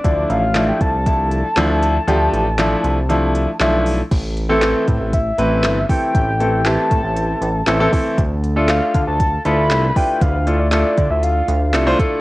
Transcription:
<<
  \new Staff \with { instrumentName = "Soft synth lead" } { \time 4/4 \key a \minor \tempo 4 = 118 d''8 f''8. g''16 a''2~ a''8~ | a''2. r4 | r2 e''4. g''8~ | g''4 a''2~ a''8 r8 |
r4 f''8. a''8. b''4 g''8 | f''8. d''16 d''8. e''16 f''4 r4 | }
  \new Staff \with { instrumentName = "Grand piano" } { \time 4/4 \key a \minor <f a d' e'>8. r16 <f a d' e'>8. r16 <f a d' e'>8. r16 <f a d' e'>8. r16 | <f a d' g'>8. r16 <f a d' e'>8. r16 <f a d' e'>8. r16 <f a d' e'>8. r16 | r8. <e a c' e' a'>4~ <e a c' e' a'>16 r8 <e a c' e' b'>8. r16 <e a c' e' a'>8~ | <e a c' e' a'>16 r16 <e a c' e' a'>16 r16 <e a c' e' g'>4. r8 <e a c' e' a'>16 <e a c' e' a'>16 <e a c' e' a'>8 |
r8. <a d' f' a'>4~ <a d' f' a'>16 r8 <a d' e' f' a'>8. r16 <a d' e' f' b'>8~ | <a d' e' f' b'>16 r16 <a d' e' f' a'>16 r16 <a d' e' f' a'>4. r8 <a d' e' f' a'>16 <a d' e' f' c''>16 <a d' e' f' a'>8 | }
  \new Staff \with { instrumentName = "Analog synth bass" } { \clef bass \time 4/4 \key a \minor d,8 a,,4 c,4. d,4 | d,8 a,,4 c,4. b,,4 | a,,4. a,16 a,,8. a,,8 g,,8 r8 | a,,4. a,16 a,,8. a,,8 a,,8 r8 |
d,4. d16 d,8. d,8 c,8 r8 | d,4. d16 d,8. d,8 c,8 r8 | }
  \new DrumStaff \with { instrumentName = "Drums" } \drummode { \time 4/4 <hh bd>8 hh8 <hc hh sn>8 <hh bd>8 <hh bd>8 hh8 <hc hh sn>8 hh8 | hh8 hh8 <hc hh sn>8 hh8 hh8 hh8 <hc hh sn>8 hho8 | <cymc hh bd>8 hh8 <hc hh sn>8 <hh bd>8 <hh bd>8 hh8 <hc hh sn>8 <hho bd>8 | <hh bd>8 hh8 <hc hh sn>8 <hh bd>8 hh8 hh8 <hc hh sn>8 <hho bd>8 |
<hh bd>8 hh8 <hc hh sn>8 <hh bd>8 <hh bd>8 hh8 <hc hh sn>8 <hho bd>8 | <hh bd>8 hh8 <hc hh sn>8 <hh bd>8 hh8 hh8 <hc hh sn>8 <hh bd>8 | }
>>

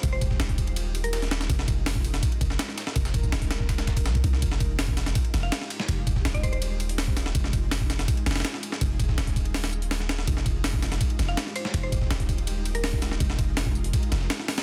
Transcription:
<<
  \new Staff \with { instrumentName = "Synth pluck" } { \time 4/4 \key f \minor \tempo 4 = 164 c''16 c''8 r2 bes'16 bes'16 r8. | r1 | r1 | r2 r8. f''8 r8. |
r4 r16 ees''16 c''16 c''16 r2 | r1 | r1 | r2 r8. f''8 r16 c''8~ |
c''16 c''8 r2 bes'16 bes'16 r8. | r1 | }
  \new Staff \with { instrumentName = "Ambient pad" } { \time 4/4 \key f \minor << { g'1 | bes'1~ | bes'1 | g'1~ |
g'1 | aes'1~ | aes'1 | g'1~ |
g'1 | bes'1 | } \\ { <aes ees' f'>1~ | <aes ees' f'>1~ | <aes ees' f'>1 | <aes ees' f'>1~ |
<aes ees' f'>1~ | <aes ees' f'>1~ | <aes ees' f'>1~ | <aes ees' f'>1~ |
<aes ees' f'>1~ | <aes ees' f'>1 | } >> }
  \new Staff \with { instrumentName = "808-style bass" } { \clef bass \time 4/4 \key f \minor f,,4 ees,,2. | f,,2 r8 f,,8 r4 | f,,4 ees,,2 c,8 c,8 | f,,2 r8 f,,8 r4 |
f,,4 ees,,2. | f,,2 r8 f,,8 r4 | f,,4 ees,,2. | f,,2 r8 f,,8 r4 |
f,,4 ees,,2. | f,,2 r8 f,,8 r4 | }
  \new DrumStaff \with { instrumentName = "Drums" } \drummode { \time 4/4 <bd cymr tamb>8 <bd cymr tamb>16 <bd sn>16 <cymr sn tamb>16 <hh bd>16 <bd cymr tamb>16 cymr16 <cymr tamb>8 <cymr tamb>16 <hh cymr>16 <cymr sn tamb>16 <hh sn>16 <cymr sn tamb>16 <sn tamb>16 | <bd cymr tamb>16 sn16 <bd cymr tamb>8 <hho sn tamb>16 bd16 <cymr tamb>16 <hh sn>16 <bd cymr tamb>16 cymr16 <bd cymr tamb>16 sn16 <cymr sn tamb>16 sn16 <cymr sn tamb>16 sn16 | <bd cymr tamb>16 <sn tamb>16 <bd cymr>16 <bd tamb>16 <cymr sn tamb>16 <hh bd>16 <cymr sn tamb>16 bd16 <bd cymr sn tamb>16 <sn tamb>16 <bd cymr sn tamb>16 <hh bd cymr>16 <sn tamb>16 <bd cymr>16 <bd cymr>16 sn16 | <bd cymr tamb>16 sn16 <bd cymr tamb>8 <hho sn tamb>16 bd16 <cymr sn tamb>16 <hh sn>16 <bd cymr tamb>16 cymr16 <cymr sn tamb>16 sn16 <cymr sn tamb>16 sn16 <cymr tamb>16 sn16 |
<bd cymr tamb>8 <bd cymr tamb>16 <bd sn>16 <cymr sn tamb>16 <hh bd>16 <bd cymr tamb>16 cymr16 <cymr tamb>8 <cymr tamb>16 <hh cymr>16 <hho sn tamb>16 bd16 <cymr sn tamb>16 sn16 | <bd cymr tamb>16 sn16 <bd cymr tamb>8 <hho sn tamb>16 bd16 <cymr sn tamb>16 <hh sn>16 <bd cymr tamb>16 cymr16 <hho sn tamb>32 <hho sn>32 <hho sn>32 <hho sn>32 <cymr sn tamb>16 sn16 <cymr tamb>16 sn16 | <bd cymr tamb>8 <bd cymr tamb>16 <bd sn>16 <cymr sn tamb>16 <hh bd>16 <bd cymr tamb>16 cymr16 <hho sn tamb>16 <hho sn>16 tamb16 hh16 <hho sn tamb>16 sn16 <cymr sn tamb>16 sn16 | <bd cymr tamb>16 sn16 <bd cymr tamb>8 <hho sn tamb>16 bd16 <cymr sn tamb>16 <hh sn>16 <bd cymr tamb>16 cymr16 <cymr sn tamb>16 sn16 <cymr sn tamb>16 sn16 <cymr tamb>16 sn16 |
<bd cymr tamb>8 <bd cymr tamb>16 <bd sn>16 <cymr sn tamb>16 <hh bd>16 <bd cymr tamb>16 cymr16 <cymr tamb>8 <cymr tamb>16 <hh cymr>16 <hho sn tamb>16 bd16 <cymr sn tamb>16 sn16 | <bd cymr tamb>16 sn16 <bd cymr tamb>8 <hho sn tamb>16 bd16 tamb16 hh16 <bd cymr tamb>16 cymr16 <cymr sn tamb>16 sn16 <cymr sn tamb>16 sn16 <hho sn tamb>16 <hho sn>16 | }
>>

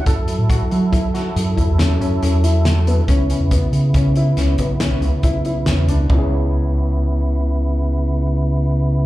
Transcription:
<<
  \new Staff \with { instrumentName = "Grand piano" } { \time 7/4 \key cis \minor \tempo 4 = 139 a'4 fis'8 fis'8 e'8 fis'4 e'8 cis'8 cis'8 cis'8 e'4 b8 | cis'8 cis'8 b4 cis'8 e'8 cis'8 b8 cis'4 e'8 e'8 cis'8 d'8 | <cis' e' gis' cis''>1.~ <cis' e' gis' cis''>4 | }
  \new Staff \with { instrumentName = "Tonewheel organ" } { \time 7/4 \key cis \minor <fis e' a'>1.~ <fis e' a'>4 | <cis b e'>1.~ <cis b e'>4 | <cis b e'>1.~ <cis b e'>4 | }
  \new Staff \with { instrumentName = "Fingered electric bass" } { \clef bass \time 7/4 \key cis \minor fis,8 r16 a,8 r16 fis4. fis,8 e,8. e,16 fis,16 r16 e,2 | cis,8 r16 e,8 r16 cis4. cis,8 b,,8. b,,16 cis,16 r16 b,,4 e,8 cis,8 | cis,1.~ cis,4 | }
  \new DrumStaff \with { instrumentName = "Drums" } \drummode { \time 7/4 <hh bd>8 hh8 <hh bd>8 hh8 <hh bd>8 <hh sn>8 hh8 <hh bd>8 <hh sn>8 hh8 hh8 hh8 <hh sn>8 hh8 | <hh bd>8 hh8 <hh bd>8 hh8 <hh bd>8 hh8 <hh sn>8 <hh bd>8 <hh sn>8 hh8 <hh bd>8 hh8 <hh sn>8 hh8 | <bd tomfh>4 r4 r4 r4 r4 r4 r4 | }
>>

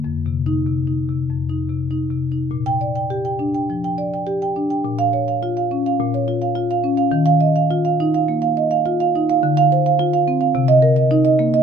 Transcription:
\new Staff \with { instrumentName = "Marimba" } { \time 4/4 \key bes \major \tempo 4 = 105 << { \tuplet 3/2 { r4 ees'8~ } ees'16 r2 r8. | r16 g''8 r2. r16 | r16 f''8 r2. r16 | r16 f''8 r2. r16 |
r16 f''8 r4. ees''8 r4 r16 | } \\ { \tuplet 3/2 { f,8 c4 c8 ees'8 c8 f,8 ees'8 c8 ees'8 c8 ees'8 } | bes,8 d''16 g''16 g'16 g''16 d'16 g''16 f16 g''16 d''16 g''16 g'16 g''16 d'16 g''16 | bes,8 des''16 f''16 f'16 f''16 des'16 f''16 bes,16 des''16 f'16 f''16 f'16 f''16 des'16 f''16 | ees8 ees''16 f''16 f'16 f''16 ees'16 f''16 bes16 f''16 ees''16 f''16 f'16 f''16 ees'16 f''16 |
d8 c''16 f''16 f'16 f''16 c'16 f''16 c8 bes'16 ees''16 ees'16 ees''16 bes16 ees''16 | } >> }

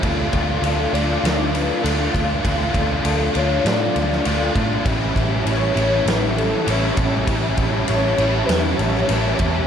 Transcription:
<<
  \new Staff \with { instrumentName = "Soft synth lead" } { \time 4/4 \key a \mixolydian \tempo 4 = 99 r4 a'8 d''8 d''8 b'8 a'8. r16 | r4 a'8 cis''8 d''4. r8 | r4 cis''4 b'8 a'8 cis''8. r16 | r4 cis''4 b'8 cis''4 r8 | }
  \new Staff \with { instrumentName = "Analog synth pad" } { \time 4/4 \key a \mixolydian r1 | r1 | <cis' g' e'' a''>1~ | <cis' g' e'' a''>1 | }
  \new Staff \with { instrumentName = "Overdriven electric guitar" } { \time 4/4 \key a \mixolydian <d a d' f'>8 <a d' f'>8 <d a d' f'>8 <a d' f'>4. <d a d' f'>8 <a d' f'>8 | <d a d' f'>8 <a d' f'>8 <d a d' f'>8 <a d' f'>4. <d a d' f'>8 <a d' f'>8 | <a, e g cis' e'>8 <g cis' e'>8 <e g cis' e'>8 <g cis' e'>4. <e g cis' e'>8 <g cis' e'>8 | <a, e g cis' e'>8 <g cis' e'>8 <e g cis' e'>8 <g cis' e'>4. <e g cis' e'>8 <g cis' e'>8 | }
  \new Staff \with { instrumentName = "Overdriven electric guitar" } { \time 4/4 \key a \mixolydian <d a d' f'>4. <d a d' f'>4. <d a d' f'>4 | <d a d' f'>4. <d a d' f'>4. <d a d' f'>4 | <a, e g cis' e'>4. <a, e g cis' e'>4. <a, e g cis' e'>4 | <a, e g cis' e'>4. <a, e g cis' e'>4. <a, e g cis' e'>4 | }
  \new Staff \with { instrumentName = "Picked electric bass" } { \clef bass \time 4/4 \key a \mixolydian d,8 d,8 d,8 d,8 d,4 d,8 d,8 | d,8 d,8 d,8 d,8 a,8 d,8 d,8 a,8 | a,,8 a,,8 a,,8 a,,8 a,,4 a,,8 a,,8 | a,,8 a,,8 a,,8 a,,8 e,8 a,,8 a,,8 e,8 | }
  \new DrumStaff \with { instrumentName = "Drums" } \drummode { \time 4/4 <bd cymr>8 <bd cymr>8 cymr8 cymr8 <cymr sn>8 cymr8 cymr8 <bd cymr>8 | <bd cymr>8 <bd cymr>8 cymr8 cymr8 <cymr sn>8 cymr16 sn16 cymr8 <bd cymr>8 | <bd cymr>8 <bd cymr>8 cymr8 cymr8 <cymr sn>8 cymr8 cymr8 <bd cymr>8 | <bd cymr>8 <bd cymr>8 cymr8 cymr8 <cymr sn>8 cymr16 sn16 cymr8 <bd cymr>8 | }
>>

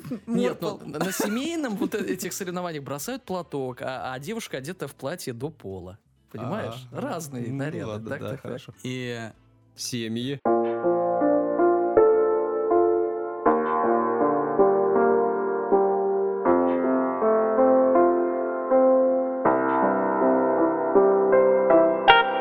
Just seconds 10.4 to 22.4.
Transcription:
<<
  \new Staff \with { instrumentName = "Clean electric guitar" } { \time 4/4 \key bes \lydian \tempo 4 = 80 r1 | r1 | r1 | r2. r8 bes'8 | }
  \new Staff \with { instrumentName = "Upright piano" } { \time 4/4 \key bes \lydian r1 | r1 | r1 | r2 r8 c''8 e''8 g''8 | }
  \new Staff \with { instrumentName = "Upright piano" } { \clef bass \time 4/4 \key bes \lydian bes,8 f8 d'8 f'8 a'4 f'4 | ees,8 bes,8 d8 g8 bes4 g4 | f,8 c8 a8 c'8 f'4 c'4 | c,8 g,8 c8 e8 g4 e4 | }
>>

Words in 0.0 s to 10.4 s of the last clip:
Мурпл. Нет, ну, на семейном вот этих соревнованиях бросают платок, а, а девушка одета в платье до пола. Понимаешь? А, Разные ну наряды. ладно, так, да, так, так. хорошо. И Семьи.